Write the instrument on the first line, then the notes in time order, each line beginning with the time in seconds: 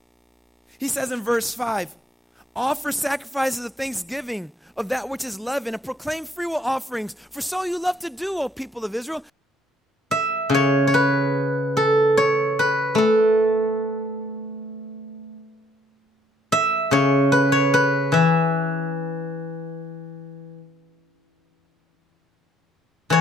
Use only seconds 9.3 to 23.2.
guzheng
10.11 E5
10.50 C#3
10.54 C#5
10.87 C#5
10.94 B4
11.77 A4
12.17 C#5
12.59 B4
12.95 A3 A4
16.52 E5
16.91 C#3 C#5
17.32 B4
17.52 C#5
17.74 B4
18.12 E3 E5
23.10 E3 C#5